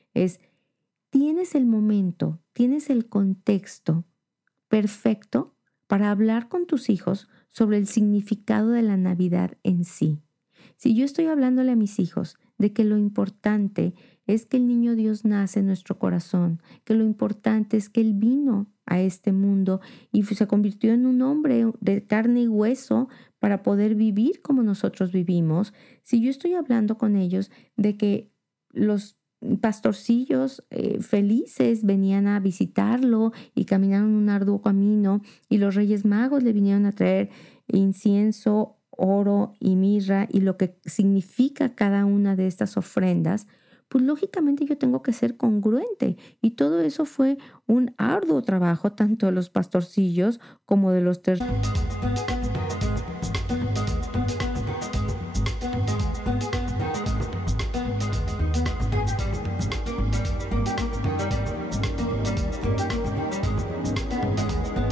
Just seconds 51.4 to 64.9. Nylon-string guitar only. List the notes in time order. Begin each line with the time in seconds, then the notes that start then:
51.63 G#3
51.90 G#3
52.02 B3
52.17 G#4
52.29 B3
52.55 D#3
52.70 G#3
52.82 G#3
53.49 B3
53.76 G#3
54.02 G#3
54.14 B3
54.29 G#4
54.41 B3
54.67 D#3
54.82 G#3
54.94 G#3
55.61 B3
55.88 G#3
56.14 G#3
56.26 B3
56.41 G#4
56.53 B3
56.80 D#3
56.94 G#3
57.06 G#3
57.74 B3
58.01 G#3
58.27 G#3
58.39 D#4
58.54 B3
58.66 G#3
58.92 G#4
59.07 G4
59.19 G3
59.86 A#3
60.13 G3
60.40 G3
60.51 A#3
60.66 G4
60.78 A#3
61.05 D#3
61.19 G3
61.31 G3
61.98 A#3
62.25 G3
62.52 G3
62.64 A#3
62.79 G4
62.90 A#3
63.17 D#3
63.31 G3
63.43 G#3
64.11 B3
64.37 G#3
64.64 G#3
64.76 B3